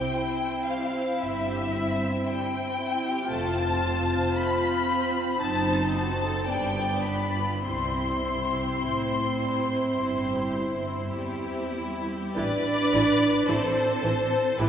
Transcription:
0.00 3.27 C4 soft
0.00 3.31 E4 soft
0.00 0.16 G4 soft
0.00 3.27 C5 soft
0.00 0.65 G5 medium
0.14 0.41 E4 soft
0.40 0.67 C4 soft
0.67 0.94 G3 soft
0.67 1.21 F5 medium
0.93 1.21 C4 soft
1.20 2.10 G1 soft
1.20 2.10 G2 soft
1.20 1.46 E4 soft
1.20 2.28 E5 medium
1.48 1.75 G4 soft
1.75 2.01 E4 soft
2.01 2.28 C4 soft
2.27 2.53 G3 soft
2.27 3.31 G5 medium
2.52 2.79 C4 soft
2.78 3.05 E4 soft
3.05 3.31 G4 soft
3.30 4.19 F1 soft
3.30 4.19 F2 soft
3.30 3.55 A3 medium
3.30 6.46 C4 soft
3.30 5.37 F4 soft
3.30 6.46 C5 soft
3.30 4.36 A5 medium
3.57 3.83 C4 soft
3.83 4.10 F4 soft
4.10 4.37 C4 soft
4.35 4.62 A3 soft
4.35 5.41 B5 medium
4.61 4.88 C4 soft
4.88 5.15 F4 soft
5.14 5.40 C4 soft
5.41 6.32 F#1 soft
5.41 6.32 F#2 medium
5.41 5.66 C4 soft
5.41 6.51 D#4 soft
5.41 5.94 A5 medium
5.68 5.96 D#4 soft
5.95 6.23 F#4 soft
5.95 6.49 A5 medium
6.23 6.51 A4 soft
6.49 7.45 G1 soft
6.49 7.45 G2 soft
6.49 6.77 G3 soft
6.49 7.64 B3 soft
6.49 7.62 D4 soft
6.49 7.64 D5 soft
6.49 7.06 G5 medium
6.79 7.07 B3 soft
7.04 7.35 D4 soft
7.04 7.63 B5 medium
7.35 7.64 F4 soft
7.63 8.62 C2 soft
7.63 8.62 C3 soft
7.63 7.91 G3 soft
7.63 12.14 C4 soft
7.63 12.10 E4 soft
7.63 11.10 C5 soft
7.63 11.13 C6 medium
7.93 8.23 C4 soft
8.23 8.52 E4 soft
8.53 8.82 G4 soft
8.82 9.93 A2 soft
8.82 9.11 E4 soft
9.11 9.40 C4 soft
9.40 9.69 G3 soft
9.68 9.97 C4 soft
9.98 10.94 G1 soft
9.98 11.14 G2 soft
9.98 10.25 E4 soft
10.27 10.55 G4 soft
10.56 10.84 E4 soft
10.85 11.14 C4 soft
11.11 12.37 E2 soft
11.11 11.44 G3 soft
11.11 12.33 G3 soft
11.11 12.31 E4 medium
11.11 12.06 G4 soft
11.44 11.75 C4 soft
11.76 12.07 E4 soft
12.08 12.37 G4 soft
12.35 12.44 A1 medium
12.35 12.44 E3 medium
12.35 13.50 D4 medium
12.35 12.44 E4 medium
12.35 13.49 B4 medium
12.35 13.50 D5 loud
12.93 13.02 A1 medium
12.93 13.02 E3 medium
12.93 13.01 E4 soft
13.48 13.57 A1 medium
13.48 13.57 E3 soft
13.48 14.60 C4 medium
13.48 13.56 E4 soft
13.48 14.59 A4 medium
13.48 14.60 C5 medium
14.04 14.12 A1 medium
14.04 14.12 E3 soft
14.04 14.12 E4 soft
14.59 14.67 A1 medium
14.59 14.68 E3 medium
14.59 14.68 B3 medium
14.59 14.68 E4 medium
14.59 14.68 G4 medium
14.59 14.68 B4 medium

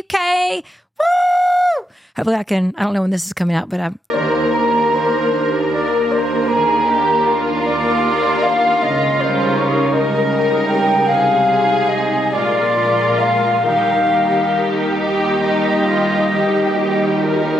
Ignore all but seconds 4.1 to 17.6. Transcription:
4.10 5.18 D#2 soft
4.10 6.50 D#3 soft
4.10 4.54 A#3 soft
4.10 5.32 A#4 soft
4.10 6.49 A#4 soft
4.10 4.52 A#4 soft
4.14 4.52 A#3 soft
4.14 4.52 D4 soft
4.14 4.55 C5 soft
4.53 5.69 A#3 soft
4.53 6.10 A#3 soft
4.53 5.69 D4 soft
4.53 5.68 A#4 soft
4.53 4.96 A#4 medium
4.94 6.88 D4 soft
4.94 5.56 C5 medium
5.31 6.35 D#2 soft
5.31 7.66 A#4 soft
5.72 6.86 A#3 soft
5.72 6.86 D4 soft
5.72 8.04 F4 soft
5.72 6.86 A#4 soft
5.72 6.13 D5 medium
6.11 7.26 A#3 soft
6.11 6.50 C5 medium
6.48 7.52 D#2 medium
6.48 7.52 D#2 soft
6.48 8.85 D#3 soft
6.48 6.86 G#4 soft
6.48 7.38 A#4 medium
6.86 8.03 A#3 soft
6.86 8.03 D4 soft
6.86 8.85 D4 soft
6.86 7.26 G4 soft
6.86 8.02 A#4 soft
7.26 8.42 A#3 soft
7.26 9.94 F4 medium
7.66 8.68 D#2 medium
7.66 9.93 A#4 soft
7.66 8.44 D5 medium
8.05 8.81 A#3 soft
8.05 8.80 D4 soft
8.05 8.85 F4 soft
8.05 8.81 A#4 soft
8.43 11.11 A#3 soft
8.43 8.84 F5 medium
8.81 9.81 C#2 medium
8.81 9.81 C#3 medium
8.81 11.12 C#3 soft
8.81 9.22 D#5 medium
9.19 10.30 G3 soft
9.19 10.68 C#4 soft
9.19 10.30 D#4 soft
9.19 10.29 A#4 soft
9.19 9.59 C5 medium
9.57 11.47 D#4 soft
9.57 9.95 C#5 medium
9.93 10.94 C#2 medium
9.93 10.94 C#3 medium
9.93 11.05 A#4 medium
9.93 11.11 A#4 soft
9.93 10.68 D#5 medium
10.31 11.07 G3 soft
10.31 11.07 D#4 soft
10.31 11.11 G4 soft
10.31 11.06 A#4 soft
10.69 11.11 C#4 soft
10.69 11.08 G5 medium
11.07 12.18 C2 medium
11.07 12.37 C3 soft
11.07 12.18 C3 medium
11.07 11.48 G#3 soft
11.07 11.48 D#4 soft
11.07 12.33 G#4 medium
11.07 11.48 G#4 soft
11.07 11.90 F5 medium
11.49 12.32 G#3 soft
11.49 12.37 D#4 soft
11.49 12.32 D#4 soft
11.49 12.32 G#4 soft
11.89 13.17 G#4 soft
11.89 12.34 D#5 medium
12.32 13.48 A#1 medium
12.32 13.68 A#2 soft
12.32 13.48 A#2 medium
12.32 12.76 G#3 soft
12.32 13.64 F4 soft
12.32 12.76 F4 soft
12.32 12.76 A#4 soft
12.32 13.20 D5 medium
12.77 13.63 G#3 soft
12.77 13.68 F4 soft
12.77 13.64 F4 soft
12.77 13.62 A#4 soft
13.18 13.67 G#4 soft
13.18 14.96 A#4 soft
13.18 13.64 F5 medium
13.63 14.81 D#2 soft
13.63 16.31 D#3 soft
13.63 14.82 D#3 medium
13.63 14.08 G3 soft
13.63 14.09 D#4 soft
13.63 17.59 G4 soft
13.63 14.07 A#4 soft
13.63 14.65 F5 medium
14.09 15.40 G3 soft
14.09 15.87 A#3 soft
14.09 15.40 D#4 soft
14.09 14.87 A#4 soft
14.53 16.77 D#4 soft
14.97 16.16 D#2 soft
14.97 16.16 D#3 soft
14.97 15.39 G4 soft
14.97 17.59 A#4 soft
14.97 17.59 D#5 medium
15.41 16.75 G3 soft
15.41 15.86 D#4 soft
15.41 16.75 D#4 soft
15.41 17.59 G4 soft
15.86 17.21 A#3 soft
15.86 16.30 F4 soft
16.31 17.50 D#2 soft
16.31 17.59 D#3 soft
16.31 17.51 D#3 soft
16.31 17.20 G4 soft
16.78 17.59 G3 soft
16.78 17.59 D#4 soft
17.22 17.59 A#3 soft
17.22 17.59 A#4 medium

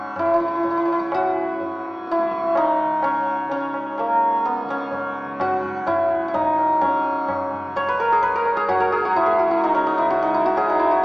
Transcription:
0.00 1.02 C#2 medium
0.00 1.63 G#2 medium
0.00 0.43 C#3 medium
0.00 0.94 B3 medium
0.00 3.04 C#4 medium
0.00 0.25 D#4 medium
0.00 1.01 F#4 medium
0.16 0.25 E4 medium
0.16 tabla na medium
0.16 tabla ge medium
0.26 0.33 E4 medium
0.34 0.40 E4 medium
0.40 2.23 C#3 medium
0.40 0.48 E4 medium
0.40 tabla te medium
0.48 0.55 E4 medium
0.55 0.63 E4 medium
0.63 0.70 E4 medium
0.63 tabla tin medium
0.63 tabla ge medium
0.71 0.77 E4 medium
0.77 0.85 E4 medium
0.85 0.92 E4 medium
0.85 tabla na medium
0.92 0.99 E4 medium
0.99 3.44 C#2 medium
0.99 2.11 E4 medium
0.99 tabla ke medium
1.12 4.40 F#4 medium
1.12 tabla na medium
1.12 tabla ge medium
1.60 4.04 G#2 medium
1.60 tabla tin medium
1.60 tabla ge medium
2.07 tabla te medium
2.11 2.63 E4 medium
2.19 tabla te medium
2.23 2.84 C#3 medium
2.31 tabla ke medium
2.43 tabla te medium
2.55 5.93 D#4 medium
2.55 tabla na medium
2.84 4.64 C#3 medium
3.03 3.51 C#4 medium
3.03 tabla na medium
3.45 5.86 C#2 medium
3.50 4.70 C#4 medium
3.50 tabla tin medium
3.74 tabla na medium
3.98 4.52 A#3 medium
3.98 tabla na medium
4.04 6.46 G#2 medium
4.45 8.06 B3 medium
4.45 tabla te medium
4.57 tabla te medium
4.64 5.25 C#3 medium
4.69 6.81 C#4 medium
4.69 tabla ke medium
4.80 tabla te medium
4.91 tabla tin medium
4.91 tabla ge medium
5.25 7.06 C#3 medium
5.40 8.66 F#4 medium
5.40 tabla na medium
5.40 tabla ge medium
5.63 tabla ge medium
5.86 8.25 C#2 medium
5.86 6.28 E4 medium
5.86 tabla na medium
5.86 tabla ge medium
6.28 6.40 E4 medium
6.34 9.22 D#4 medium
6.34 tabla tin medium
6.34 tabla ge medium
6.46 8.86 G#2 medium
6.58 tabla na medium
6.81 9.74 C#4 medium
6.81 tabla tin loud
6.81 tabla ge medium
7.06 7.66 C#3 medium
7.29 tabla na medium
7.29 tabla ge medium
7.52 tabla ge medium
7.66 9.45 C#3 medium
7.76 10.32 C#5 medium
7.76 tabla na medium
7.76 tabla ge medium
7.88 8.06 B4 medium
8.00 8.29 A#4 medium
8.12 8.56 G#4 medium
8.22 10.63 C#2 medium
8.22 8.42 B4 medium
8.22 tabla tin medium
8.22 tabla ge medium
8.36 8.80 A#4 medium
8.46 tabla na medium
8.57 8.92 G#4 medium
8.57 tabla ke medium
8.69 9.05 F#4 loud
8.69 tabla na medium
8.69 tabla ge medium
8.80 11.05 A#4 medium
8.86 11.05 G#2 medium
8.92 9.26 G#4 medium
9.05 9.38 F#4 medium
9.16 9.51 E4 medium
9.16 tabla tin medium
9.16 tabla ge medium
9.26 10.57 G#4 medium
9.39 9.47 F#4 medium
9.45 10.04 C#3 medium
9.45 10.10 F#4 medium
9.51 9.70 E4 medium
9.64 9.86 D#4 medium
9.64 tabla te medium
9.75 11.05 C#4 medium
9.75 tabla te medium
9.87 10.04 D#4 medium
9.87 tabla ke medium
9.98 10.29 E4 medium
9.98 tabla te medium
10.04 11.05 C#3 medium
10.10 10.45 F#4 medium
10.10 tabla te medium
10.22 10.40 D#4 medium
10.22 tabla te medium
10.34 10.75 E4 medium
10.34 tabla ke medium
10.46 10.91 F#4 medium
10.46 tabla te medium
10.57 11.03 G#4 medium
10.57 tabla na medium
10.63 11.05 C#2 medium
10.69 10.85 D#4 medium
10.79 11.05 E4 medium
10.91 11.05 F#4 medium

